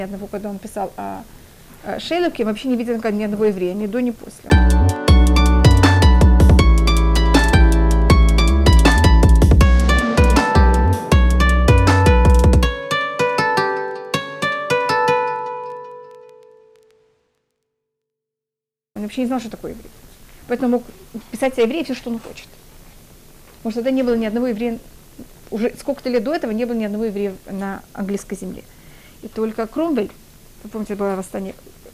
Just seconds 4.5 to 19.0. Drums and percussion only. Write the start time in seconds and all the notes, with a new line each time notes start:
4.51 kick
4.70 closed hi-hat
4.89 closed hi-hat
5.08 kick, closed hi-hat
5.27 closed hi-hat
5.46 closed hi-hat
5.65 kick, closed hi-hat
5.71 closed hi-hat
5.77 closed hi-hat
5.83 snare, clap, closed hi-hat
6.02 kick, closed hi-hat
6.21 kick, closed hi-hat
6.40 kick, open hi-hat
6.49 kick
6.59 kick, closed hi-hat
6.78 closed hi-hat
6.97 closed hi-hat
7.15 closed hi-hat
7.34 snare, clap, closed hi-hat
7.39 closed hi-hat
7.44 closed hi-hat
7.48 closed hi-hat
7.53 kick
7.72 closed hi-hat
7.91 closed hi-hat
8.10 kick, closed hi-hat
8.29 closed hi-hat
8.47 closed hi-hat
8.66 kick, closed hi-hat
8.73 closed hi-hat
8.79 closed hi-hat
8.85 snare, clap, closed hi-hat
8.92 closed hi-hat
8.98 closed hi-hat
9.04 kick, closed hi-hat
9.23 kick, closed hi-hat
9.29 closed hi-hat
9.36 closed hi-hat
9.42 kick, open hi-hat
9.51 kick
9.61 kick, closed hi-hat
9.80 closed hi-hat
9.99 closed hi-hat
10.17 kick, closed hi-hat
10.24 closed hi-hat
10.30 closed hi-hat
10.36 snare, clap, closed hi-hat
10.55 kick
10.74 closed hi-hat
10.93 open hi-hat
11.12 kick, closed hi-hat
11.30 closed hi-hat
11.49 closed hi-hat
11.68 kick, closed hi-hat
11.78 closed hi-hat
11.87 snare, clap, closed hi-hat
12.06 kick, closed hi-hat
12.25 kick, closed hi-hat
12.30 closed hi-hat
12.34 closed hi-hat
12.39 closed hi-hat
12.44 kick
12.53 kick, closed hi-hat